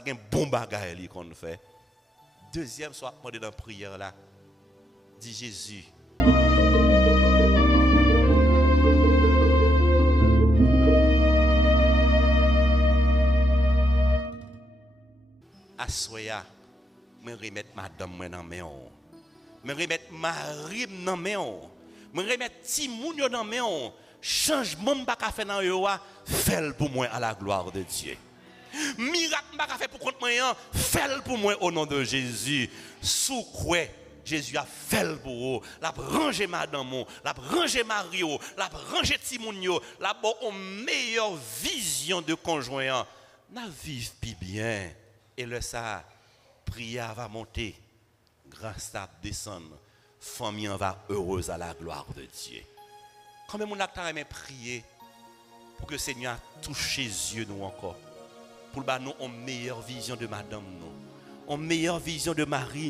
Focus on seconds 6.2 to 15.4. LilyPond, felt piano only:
\new Staff \with { instrumentName = "Felt piano" } { \time 3/4 \key c \dorian \tempo 4 = 74 c,16 ees'16 c''16 bes'16 c''16 bes'16 c''16 bes'16 ees'16 c'16 g,16 bes'16 | d,16 f'16 c''16 a'16 bes'16 a'16 bes'16 a'16 f'16 c'16 a,16 a'16 | <c, c c' ees' bes' ees''>2.~ | <c, c c' ees' bes' ees''>2. | }